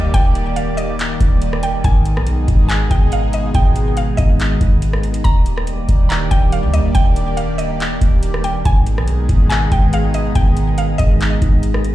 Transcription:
Already playing: analog synth pad D#3 G3 A#3 G4 D5, synth texture D#4 G4 D5, synth pluck D#5, downlifter
0.00 808-style bass D#1
0.14 808-style bass D#1, synth pluck G5, kick, closed hi-hat
0.35 closed hi-hat
0.56 synth pluck F5, closed hi-hat
0.77 synth pluck D#5, closed hi-hat
0.99 clap, closed hi-hat
1.20 808-style bass D#1, kick, closed hi-hat
1.42 closed hi-hat
1.53 cross-stick
1.63 synth pluck G5, closed hi-hat
1.84 808-style bass G#1, analog synth pad B2 G#3 D#4 G#4, synth texture B3 G#4, synth pluck G#5, kick, closed hi-hat
2.06 closed hi-hat
2.16 808-style bass B1, cross-stick
2.27 closed hi-hat
2.48 808-style bass G#1, kick, closed hi-hat
2.69 synth pluck G#5, clap, closed hi-hat
2.91 808-style bass G#1, synth pluck G5, kick, closed hi-hat
3.12 synth pluck F5, closed hi-hat
3.33 synth pluck D#5, closed hi-hat
3.54 808-style bass G#1, synth pluck G5, kick, closed hi-hat
3.76 closed hi-hat
3.97 synth pluck F5, closed hi-hat
4.17 808-style bass G#1, synth pluck D#5, kick, closed hi-hat
4.40 clap, closed hi-hat
4.61 808-style bass G#1, kick, closed hi-hat
4.82 closed hi-hat
4.93 cross-stick
5.03 closed hi-hat
5.14 closed hi-hat
5.24 808-style bass D#1, analog synth pad D#3 G3 A#3 G4 D5, synth texture D4 G4, synth pluck A#5, kick, closed hi-hat
5.46 closed hi-hat
5.58 cross-stick
5.67 closed hi-hat
5.89 808-style bass D#1, kick, closed hi-hat
6.09 synth pluck A#5, clap, closed hi-hat
6.31 808-style bass D#1, synth pluck G5, kick, closed hi-hat
6.52 synth pluck F5, closed hi-hat
6.63 808-style bass D#2
6.74 synth pluck D#5, closed hi-hat
6.79 808-style bass D#1
6.95 808-style bass D#1, synth pluck G5, kick, closed hi-hat
7.16 closed hi-hat
7.37 synth pluck F5, closed hi-hat
7.58 synth pluck D#5, closed hi-hat
7.80 clap, closed hi-hat
8.01 808-style bass D#1, kick, closed hi-hat
8.23 closed hi-hat
8.34 cross-stick
8.44 synth pluck G5, closed hi-hat
8.65 808-style bass G#1, analog synth pad B2 D#3 G#3 D#4 G#4, synth texture B3 G#4 D#5, synth pluck G#5, kick, closed hi-hat
8.87 closed hi-hat
8.97 808-style bass B1, cross-stick
9.08 closed hi-hat
9.29 808-style bass G#1, kick, closed hi-hat
9.50 synth pluck G#5, clap, closed hi-hat
9.72 808-style bass G#1, synth pluck G5, kick, closed hi-hat
9.93 synth pluck F5, closed hi-hat
10.14 synth pluck D#5, closed hi-hat
10.35 808-style bass G#1, synth pluck G5, kick, closed hi-hat
10.57 closed hi-hat
10.78 synth pluck F5, closed hi-hat
10.98 808-style bass G#1, synth pluck D#5, kick, closed hi-hat
11.21 clap, closed hi-hat
11.42 808-style bass G#1, kick, closed hi-hat
11.63 closed hi-hat
11.74 cross-stick
11.84 closed hi-hat

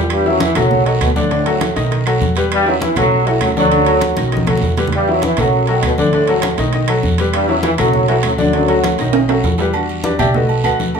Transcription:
Already playing: upright bass E2
0.10 trombone section G2 G3, high conga, high timbale, long guiro, claves
0.26 trombone section F#2 F#3, grand piano E3 E4 E5, high conga
0.40 grand piano E3 E4 E5, trombone section E3 E4, high conga, high timbale, short guiro
0.55 upright bass B1, trombone section F#2 F#3, grand piano F#3 F#4 A4, low conga, high timbale, short guiro, claves
0.71 high conga, low conga, long guiro
0.86 trombone section D#3 D#4, grand piano F#3 F#4 A4, high conga, high timbale
1.01 upright bass D2, trombone section B2 B3, high conga, high timbale, short guiro, claves
1.16 trombone section A2 A3, grand piano D3 D4 D5, high conga, short guiro
1.31 grand piano D3 D4 D5, high conga, high timbale, long guiro
1.45 grand piano F#3 F#4 A4, high conga, high timbale
1.61 high conga, high timbale, short guiro, claves
1.76 upright bass B1, grand piano D#3 D#4 D#5, high conga, high timbale, short guiro
1.91 grand piano D#3 D#4 D#5, high conga, high timbale, long guiro
2.06 grand piano F#3 F#4 A4, high conga, high timbale, claves
2.21 upright bass E2, high conga, short guiro
2.35 grand piano G3 G4 B4, high conga, high timbale, short guiro
2.50 trombone section G2 G3, high conga, high timbale, long guiro, claves
2.66 trombone section F#2 F#3, grand piano E3 E4 E5, high conga
2.80 grand piano E3 E4 E5, trombone section E3 E4, high conga, high timbale, short guiro
2.96 upright bass B1, trombone section F#2 F#3, grand piano F#3 F#4 A4, low conga, high timbale, short guiro, claves
3.11 high conga, long guiro
3.26 trombone section E3 E4, grand piano F#3 F#4 A4, high conga, high timbale
3.41 upright bass D2, trombone section F#2 F#3, high conga, high timbale, short guiro, claves
3.56 trombone section F#2 F#3, grand piano D3 D4 D5, high conga, short guiro
3.71 grand piano D3 D4 D5, high conga, high timbale, long guiro
3.86 grand piano F#3 F#4 A4, high conga, high timbale
4.01 high conga, high timbale, short guiro, claves
4.17 upright bass B1, grand piano D#3 D#4 D#5, high conga, high timbale, short guiro
4.32 grand piano D#3 D#4 D#5, high timbale, long guiro
4.37 high conga
4.47 grand piano F#3 F#4 A4, low conga, high timbale, claves
4.57 low conga
4.62 upright bass E2, low timbale, short guiro
4.77 grand piano G3 G4 B4, low conga, high timbale, short guiro
4.87 low conga
4.92 trombone section G2 G3, high conga, high timbale, long guiro, claves
5.08 trombone section F#2 F#3, grand piano E3 E4 E5, high conga
5.22 grand piano E3 E4 E5, trombone section E3 E4, high conga, high timbale, short guiro
5.37 upright bass B1, trombone section F#2 F#3, grand piano F#3 F#4 A4, low conga, high timbale, short guiro, claves
5.53 high conga, long guiro
5.67 trombone section D#3 D#4, grand piano F#3 F#4 A4, high conga, high timbale
5.83 upright bass D2, trombone section B2 B3, high conga, high timbale, short guiro, claves
5.98 trombone section A2 A3, grand piano D3 D4 D5, high conga, short guiro
6.13 grand piano D3 D4 D5, high conga, high timbale, long guiro
6.28 grand piano F#3 F#4 A4, high conga, high timbale
6.42 high conga, high timbale, short guiro, claves
6.57 upright bass B1, grand piano D#3 D#4 D#5, high conga, high timbale, short guiro
6.73 grand piano D#3 D#4 D#5, high conga, high timbale, long guiro
6.88 grand piano F#3 F#4 A4, high conga, high timbale, claves
7.03 upright bass E2, high conga, short guiro
7.18 grand piano G3 G4 B4, high conga, high timbale, short guiro
7.33 trombone section G2 G3, high conga, high timbale, long guiro, claves
7.48 trombone section F#2 F#3, grand piano E3 E4 E5, high conga
7.63 grand piano E3 E4 E5, trombone section E3 E4, high conga, high timbale, short guiro
7.78 upright bass B1, trombone section F#2 F#3, grand piano F#3 F#4 A4, low conga, high timbale, short guiro, claves
7.93 high conga, low conga, long guiro
8.08 trombone section E3 E4, grand piano F#3 F#4 A4, high conga, high timbale
8.23 upright bass D2, trombone section F#2 F#3, high conga, high timbale, short guiro, claves
8.38 trombone section F#2 F#3, grand piano D3 D4 D5, high conga, short guiro
8.53 grand piano D3 D4 D5, high conga, high timbale, long guiro
8.68 grand piano F#3 F#4 A4, high conga, high timbale
8.83 high conga, high timbale, short guiro, claves
8.98 upright bass B1, grand piano D#3 D#4 D#5, high conga, high timbale, short guiro
9.13 grand piano D#3 D#4 D#5, high conga, high timbale, long guiro
9.29 grand piano F#3 F#4 A4, high conga, high timbale, claves
9.43 upright bass E2, high conga, low timbale, short guiro
9.58 grand piano G3 G4 B4, high conga, low timbale, short guiro
9.73 grand piano G3 D4 F#4, high conga, low agogo, long guiro, claves
9.89 high conga, low agogo
10.04 grand piano D4 G4 B4 D5, high conga, low agogo, short guiro
10.19 upright bass B1, grand piano G4 D5 E5 G5, low conga, low agogo, short guiro, claves
10.34 grand piano A3 D#4 F#4 A4 B4 D#5, high conga, low conga, long guiro
10.49 high conga, low agogo
10.64 upright bass D2, grand piano F#4 B4 D#5 F#5, high conga, low agogo, short guiro, claves
10.79 high conga, short guiro
10.94 grand piano A3 D4 F#4, high conga, low agogo, long guiro

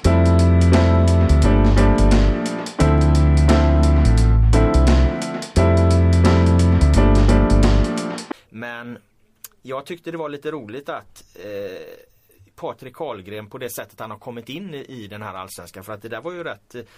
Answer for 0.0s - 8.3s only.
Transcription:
0.04 fingered electric bass F2, upright piano C3 F3 G3 A3 E4, closed hi-hat
0.26 closed hi-hat
0.39 closed hi-hat
0.61 closed hi-hat
0.72 upright piano C3 F3 G3 A3 E4, snare, closed hi-hat
1.08 closed hi-hat
1.29 fingered electric bass D2, closed hi-hat
1.42 fingered electric bass G1, upright piano A#2 F3 G3 A3 D4, closed hi-hat
1.64 snare
1.76 upright piano A#2 F3 G3 A3 D4, closed hi-hat
1.98 fingered electric bass G1, closed hi-hat
2.11 snare, closed hi-hat
2.46 closed hi-hat
2.66 closed hi-hat
2.79 fingered electric bass D2, upright piano D3 F3 A3 C4 E4, closed hi-hat
3.01 closed hi-hat
3.15 closed hi-hat
3.37 closed hi-hat
3.48 upright piano D3 F3 A3 C4 E4, snare, closed hi-hat
3.83 closed hi-hat
4.05 fingered electric bass A1, closed hi-hat
4.18 closed hi-hat
4.53 upright piano D3 F3 A3 C4 E4, closed hi-hat
4.74 fingered electric bass C2, closed hi-hat
4.87 snare, closed hi-hat
5.22 closed hi-hat
5.42 closed hi-hat
5.56 fingered electric bass F2, upright piano C3 F3 G3 A3 E4, closed hi-hat
5.77 closed hi-hat
5.91 closed hi-hat
6.13 closed hi-hat
6.24 upright piano C3 F3 G3 A3 E4, snare, closed hi-hat
6.46 closed hi-hat
6.59 closed hi-hat
6.81 fingered electric bass D2, closed hi-hat
6.94 fingered electric bass G1, upright piano A#2 F3 G3 A3 D4, closed hi-hat
7.15 snare, closed hi-hat
7.28 upright piano A#2 F3 G3 A3 D4, closed hi-hat
7.50 fingered electric bass G1, closed hi-hat
7.63 snare, closed hi-hat
7.84 closed hi-hat
7.98 closed hi-hat
8.18 closed hi-hat

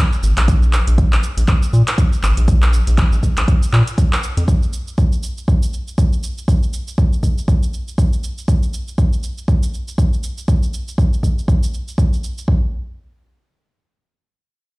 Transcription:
0.13 shaker
0.23 analog synth bass G#1, shaker
0.37 analog synth bass A#1, clap, closed hi-hat, shaker
0.48 kick, closed hi-hat, shaker
0.63 shaker
0.73 clap, shaker
0.87 analog synth bass A#1, closed hi-hat, shaker
0.98 kick, closed hi-hat, shaker
1.12 analog synth bass A#1, clap, shaker
1.23 shaker
1.37 analog synth bass A#1, closed hi-hat, shaker
1.48 kick, clap, closed hi-hat, shaker
1.63 shaker
1.73 analog synth bass A#2, shaker
1.88 clap, closed hi-hat, shaker
1.98 kick, closed hi-hat, shaker
2.13 shaker
2.23 analog synth bass G#1, clap, shaker
2.37 analog synth bass A#1, closed hi-hat, shaker
2.48 kick, closed hi-hat, shaker
2.62 clap, shaker
2.73 shaker
2.87 analog synth bass A#1, closed hi-hat, shaker
2.98 kick, clap, closed hi-hat, shaker
3.12 analog synth bass A#1, shaker
3.23 kick, shaker
3.37 analog synth bass A#1, clap, closed hi-hat, shaker
3.48 kick, closed hi-hat, shaker
3.63 shaker
3.73 analog synth bass A#2, clap, shaker
3.87 closed hi-hat, shaker
3.98 kick, closed hi-hat, shaker
4.13 clap, shaker
4.23 shaker
4.37 analog synth bass F2, closed hi-hat, shaker
4.48 kick, shaker
4.63 shaker
4.73 shaker
4.88 shaker
4.98 kick, shaker
5.12 shaker
5.23 shaker
5.38 shaker
5.48 kick, shaker
5.63 shaker
5.73 shaker
5.88 shaker
5.98 kick, shaker
6.13 shaker
6.23 shaker
6.38 shaker
6.48 kick, shaker
6.63 shaker
6.73 shaker
6.88 shaker
6.98 kick, shaker
7.13 shaker
7.23 kick, shaker
7.38 shaker
7.48 kick, shaker
7.63 shaker
7.73 shaker
7.88 shaker
7.98 kick, shaker
8.13 shaker
8.24 shaker
8.38 shaker
8.48 kick, shaker
8.63 shaker
8.74 shaker
8.88 shaker
8.98 kick, shaker
9.13 shaker
9.23 shaker
9.38 shaker
9.48 kick, shaker
9.63 shaker
9.74 shaker
9.88 shaker
9.98 kick, shaker
10.13 shaker
10.23 shaker
10.38 shaker
10.48 kick, shaker
10.63 shaker
10.74 shaker
10.88 shaker
10.98 kick, shaker
11.13 shaker
11.23 kick, shaker
11.38 shaker
11.48 kick, shaker
11.63 shaker
11.74 shaker
11.88 shaker
11.98 kick, shaker
12.13 shaker
12.24 shaker
12.38 shaker
12.48 kick

